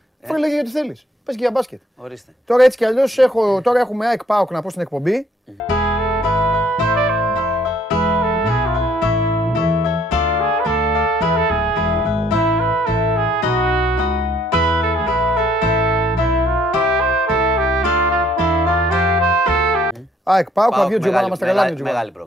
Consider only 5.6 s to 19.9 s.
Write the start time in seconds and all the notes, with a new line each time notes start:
5.69 E1 E4 G#4 B4 E5
5.98 A4
6.23 G#1 E4 G#4 B4 E5
6.53 G#4 B4 E5
6.78 A1 E4 A4 C5 E5
6.96 D5
7.09 C5
7.35 F1 E4 A4 C5 E5
7.65 A4 C5 E5
7.90 E1 E4 G#4 B4 E5
8.23 A4
8.45 B1 E4 G#4 B4 E5
8.49 G#4
8.66 F4
8.74 G#4 B4 E5
8.79 E4
9.02 A1 E4 A4 C#5 E5
9.55 E2 E4 A4 C#5 E5
9.84 A4 C#5 E5
10.11 D2 D4 F4 A4 D5 F5
10.41 G#4
10.60 B4
10.65 D2 D4 A4 D5 F5
10.95 A4 D5 F5
11.21 E2 E4 G#4 B4 E5
11.36 A4
11.50 D1 G#4
11.76 E1 E4 G#4 B4 E5
12.05 G#1 G#4 B4 E5
12.31 A1 E4 A4 C5 E5
12.60 B4
12.86 A1 E4 A4 C5 E5
13.16 G#4
13.42 B1 D#4 F#4 B4 D#5 F#5
13.97 C#2 D#4 B4 D#5 F#5
14.52 E2 E4 G#4 B4 E5
14.83 A4
14.95 G#4
15.07 A#1 E4 G#4 B4 E5
15.37 G#4 A4 B4 E5
15.61 A1 E4 A4 C5 E5
16.17 B1 E4 A4 C5 E5
16.46 F4
16.73 C2 E4 G4 C5 E5
17.01 C5
17.28 C2 E4 G4 A4 C5 E5
17.58 G4
17.84 D2 D4 F4 A4 D5 F5
18.12 F4
18.37 E2 D4 E4 A4 D5 F5
18.66 F4 A4 D5 F5
18.91 F2 F4 G4 A4 C5 F5
19.20 C5
19.46 D2 F4 A4 C5 F5
19.75 G4